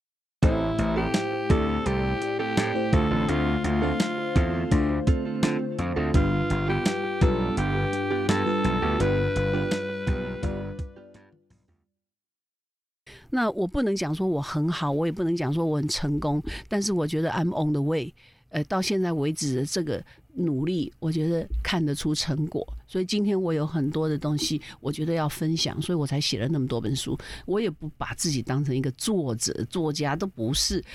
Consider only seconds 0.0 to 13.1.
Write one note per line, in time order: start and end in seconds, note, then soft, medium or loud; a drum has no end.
0.43 0.69 A1 medium
0.43 1.46 A2 medium
0.43 1.22 A3 medium
0.43 0.64 C4 medium
0.43 1.22 E4 medium
0.43 0.93 E4 medium
0.43 0.61 G4 medium
0.43 1.23 G4 medium
0.43 0.60 A4 medium
0.43 1.23 C5 medium
0.43 kick loud
0.43 closed hi-hat medium
0.61 muted clean electric guitar stroke soft
0.78 1.05 A1 medium
0.78 muted clean electric guitar stroke soft
0.78 closed hi-hat medium
0.96 1.13 C4 soft
0.96 1.13 G4 soft
0.96 1.52 G4 loud
0.96 1.13 A4 medium
1.14 snare loud
1.14 closed hi-hat medium
1.32 muted clean electric guitar stroke soft
1.50 1.77 D2 medium
1.50 2.43 A3 medium
1.50 1.68 C4 medium
1.50 2.43 E4 medium
1.50 2.43 G4 medium
1.50 1.67 G4 medium
1.50 1.87 A4 medium
1.50 1.66 A4 loud
1.50 2.43 D5 medium
1.50 kick medium
1.50 closed hi-hat medium
1.68 1.85 C4 medium
1.68 1.84 G4 medium
1.68 1.84 A4 medium
1.86 2.12 C2 medium
1.86 2.07 C4 medium
1.86 2.39 G4 loud
1.86 2.03 G4 medium
1.86 2.02 A4 medium
1.86 closed hi-hat medium
2.04 muted clean electric guitar stroke soft
2.22 muted clean electric guitar stroke soft
2.22 closed hi-hat medium
2.39 2.56 C4 medium
2.39 2.95 G4 medium
2.39 2.56 G4 medium
2.39 2.56 A4 medium
2.57 2.71 A2 medium
2.57 2.78 C4 medium
2.57 2.75 G4 medium
2.57 2.74 A4 medium
2.57 snare loud
2.57 closed hi-hat medium
2.75 2.91 A3 medium
2.75 2.93 E4 medium
2.75 2.93 G4 medium
2.75 2.92 C5 medium
2.75 muted clean electric guitar stroke soft
2.92 3.06 D2 medium
2.92 3.96 D3 medium
2.92 3.64 A3 medium
2.92 3.64 D4 medium
2.92 3.64 F4 medium
2.92 3.31 A4 loud
2.92 3.65 C5 medium
2.92 muted clean electric guitar stroke soft
2.92 kick medium
2.92 closed hi-hat medium
3.10 3.24 A1 medium
3.10 3.27 C4 medium
3.10 3.27 F4 medium
3.10 3.27 A4 medium
3.28 3.55 D2 medium
3.28 3.49 C4 medium
3.28 3.64 F4 medium
3.28 3.46 F4 medium
3.28 3.45 A4 medium
3.28 closed hi-hat medium
3.47 muted clean electric guitar stroke soft
3.64 3.91 D2 medium
3.64 5.03 F4 medium
3.64 muted clean electric guitar stroke soft
3.64 closed hi-hat medium
3.82 4.48 A3 medium
3.82 3.99 C4 soft
3.82 4.48 D4 medium
3.82 3.99 F4 soft
3.82 4.49 F4 medium
3.82 3.98 A4 medium
3.82 4.49 C5 medium
4.00 snare loud
4.00 closed hi-hat medium
4.18 muted clean electric guitar stroke soft
4.36 4.63 E2 medium
4.36 4.54 C4 medium
4.36 4.53 F4 medium
4.36 4.53 A4 medium
4.36 kick medium
4.36 closed hi-hat medium
4.54 4.70 C4 medium
4.54 4.70 F4 medium
4.54 4.70 A4 medium
4.71 4.98 D2 medium
4.71 5.77 A3 medium
4.71 5.77 D4 medium
4.71 5.78 F4 medium
4.71 5.78 C5 medium
4.71 muted clean electric guitar stroke soft
4.71 kick medium
4.71 closed hi-hat medium
4.89 muted clean electric guitar stroke soft
5.07 5.25 C4 medium
5.07 5.25 F4 medium
5.07 5.24 A4 medium
5.07 kick medium
5.07 closed hi-hat medium
5.25 5.41 C4 medium
5.25 5.42 F4 medium
5.25 5.41 A4 medium
5.43 5.56 D3 loud
5.43 5.64 C4 medium
5.43 5.61 F4 medium
5.43 5.60 A4 medium
5.43 snare loud
5.43 closed hi-hat medium
5.61 muted clean electric guitar stroke soft
5.79 5.92 F2 medium
5.79 muted clean electric guitar stroke soft
5.79 closed hi-hat medium
5.96 6.10 D2 medium
5.96 6.13 C4 soft
5.96 6.13 F4 medium
5.96 6.13 A4 medium
6.14 6.41 G1 loud
6.14 7.17 G2 medium
6.14 6.94 G3 medium
6.14 6.35 B3 medium
6.14 6.94 D4 medium
6.14 6.94 F4 medium
6.14 6.32 F4 medium
6.14 6.65 F4 medium
6.14 6.31 G4 medium
6.14 6.94 B4 medium
6.14 kick loud
6.14 closed hi-hat medium
6.32 muted clean electric guitar stroke soft
6.50 6.77 G1 medium
6.50 muted clean electric guitar stroke soft
6.50 closed hi-hat medium
6.68 6.85 B3 medium
6.68 6.85 F4 medium
6.68 6.84 G4 medium
6.68 7.24 G4 medium
6.86 snare loud
6.86 closed hi-hat medium
7.04 muted clean electric guitar stroke soft
7.21 7.48 B1 medium
7.21 8.14 G3 medium
7.21 7.40 B3 medium
7.21 8.14 D4 medium
7.21 8.14 F4 medium
7.21 7.39 F4 medium
7.21 7.38 G4 medium
7.21 7.58 A4 medium
7.21 8.15 B4 medium
7.21 kick medium
7.21 closed hi-hat medium
7.39 7.56 B3 soft
7.39 7.56 F4 medium
7.39 7.56 G4 medium
7.57 7.84 G1 medium
7.57 7.78 B3 medium
7.57 7.75 F4 medium
7.57 8.25 G4 medium
7.57 7.74 G4 loud
7.57 closed hi-hat medium
7.75 muted clean electric guitar stroke soft
7.93 muted clean electric guitar stroke soft
7.93 closed hi-hat medium
8.11 8.27 B3 soft
8.11 8.27 F4 medium
8.11 8.27 G4 medium
8.28 8.42 G2 medium
8.28 8.49 B3 medium
8.28 8.46 F4 medium
8.28 8.45 G4 medium
8.28 9.03 A4 loud
8.28 snare loud
8.28 closed hi-hat medium
8.46 8.86 G3 medium
8.46 8.86 D4 medium
8.46 8.86 F4 medium
8.46 8.86 B4 medium
8.46 muted clean electric guitar stroke soft
8.64 8.78 B1 medium
8.64 muted clean electric guitar stroke soft
8.64 closed hi-hat medium
8.82 8.95 D2 medium
8.82 8.99 B3 medium
8.82 8.99 F4 medium
8.82 8.99 G4 medium
8.99 9.27 G1 medium
8.99 10.03 G2 medium
8.99 9.39 G3 medium
8.99 9.21 B3 medium
8.99 9.40 D4 medium
8.99 9.40 F4 medium
8.99 9.18 F4 medium
8.99 9.17 G4 medium
8.99 9.40 B4 medium
8.99 11.15 B4 loud
8.99 closed hi-hat medium
9.18 muted clean electric guitar stroke soft
9.36 9.62 G1 medium
9.36 muted clean electric guitar stroke soft
9.36 closed hi-hat medium
9.53 10.19 G3 medium
9.53 9.70 B3 soft
9.53 10.20 D4 medium
9.53 10.20 F4 medium
9.53 9.70 F4 medium
9.53 9.70 G4 medium
9.53 10.20 B4 medium
9.71 snare loud
9.71 closed hi-hat medium
9.89 muted clean electric guitar stroke soft
10.07 10.34 B1 medium
10.07 10.25 B3 medium
10.07 10.25 F4 medium
10.07 10.24 G4 medium
10.07 kick medium
10.07 closed hi-hat medium
10.25 10.41 B3 medium
10.25 10.42 F4 medium
10.25 10.41 G4 medium
10.42 10.70 G1 medium
10.42 11.49 G3 medium
10.42 10.64 B3 medium
10.42 11.49 D4 medium
10.42 11.49 F4 medium
10.42 10.61 F4 medium
10.42 10.60 G4 medium
10.42 11.49 D5 medium
10.42 kick medium
10.42 closed hi-hat medium
10.61 muted clean electric guitar stroke soft
10.79 muted clean electric guitar stroke soft
10.79 kick medium
10.79 closed hi-hat medium
10.97 11.13 B3 medium
10.97 11.13 F4 medium
10.97 11.13 G4 medium
11.14 11.28 G2 medium
11.14 11.35 B3 medium
11.14 11.32 F4 medium
11.14 11.31 G4 medium
11.14 snare medium
11.14 closed hi-hat medium
11.32 high tom medium
11.50 11.64 B1 medium
11.50 muted clean electric guitar stroke soft
11.50 mid tom medium
11.50 open hi-hat medium
11.68 11.81 D2 medium
11.68 11.85 B3 medium
11.68 11.85 F4 medium
11.68 11.84 G4 medium
11.68 floor tom medium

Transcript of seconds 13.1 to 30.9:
那我不能讲说我很好，我也不能讲说我很成功，但是我觉得 I'm on the way。呃，到现在为止的这个。努力，我觉得看得出成果，所以今天我有很多的东西，我觉得要分享，所以我才写了那么多本书。我也不把自己当成一个作者、作家，都不是。